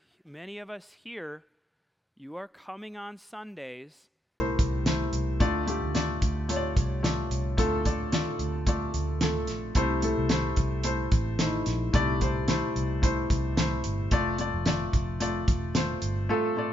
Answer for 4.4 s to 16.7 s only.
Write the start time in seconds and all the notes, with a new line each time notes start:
Already playing: C2 C3 A3 E4 G4 A#4
4.40 C5
4.59 C2, kick, closed hi-hat
4.86 A3 E4 C5, snare, closed hi-hat
5.13 C2, closed hi-hat
5.40 D2 D3 A3 F4 D5, kick, closed hi-hat
5.67 A3 F4 G4, closed hi-hat
5.83 D2
5.94 A3 F4 D5, snare, closed hi-hat
6.22 D2, kick, closed hi-hat
6.49 A3 F4 C#5, closed hi-hat
6.56 D5
6.77 C2, kick, closed hi-hat
7.03 A3 F4 D5, snare, closed hi-hat
7.30 C2, closed hi-hat
7.57 D2 D3 A3 F4 A4, kick, closed hi-hat
7.85 A3 F4 D5, kick, closed hi-hat
8.12 A3 F4 D5, snare, closed hi-hat
8.39 D2, closed hi-hat
8.67 A3 F4 D5, kick, closed hi-hat
8.94 D2, closed hi-hat
9.21 A3 F4 A4, snare, closed hi-hat
9.47 A#1, snare, closed hi-hat
9.75 C2 C3 A3 E4 C5, kick, closed hi-hat
10.02 A3 E4 A4, closed hi-hat
10.18 C2
10.29 A3 E4 C5, snare, closed hi-hat
10.56 C2, kick, closed hi-hat
10.83 A3 E4 C5, closed hi-hat
11.12 A1, kick, closed hi-hat
11.39 A3 D#4 C5, snare, closed hi-hat
11.46 E4
11.66 A#1, snare, closed hi-hat
11.93 C2 C3 A3 E4 D5, kick, closed hi-hat
12.21 A3 E4 C5, kick, closed hi-hat
12.48 A3 E4 C5, snare, closed hi-hat
12.76 C2, closed hi-hat
13.02 A3 E4 C5, kick, closed hi-hat
13.30 C2, kick, closed hi-hat
13.57 A3 E4 C5, snare, closed hi-hat
13.84 G1, closed hi-hat
14.11 F1 A3 F4 D5, kick, closed hi-hat
14.38 A3 F4 D5, closed hi-hat
14.54 F1
14.66 A3 F4 D5, snare, closed hi-hat
14.93 F1, kick, closed hi-hat
15.20 A3 F4 D5, closed hi-hat
15.48 E1, kick, closed hi-hat
15.74 A3 F4 C5, snare, closed hi-hat
16.02 G1, closed hi-hat
16.29 A3 F4 A4
16.57 A3 F4 D5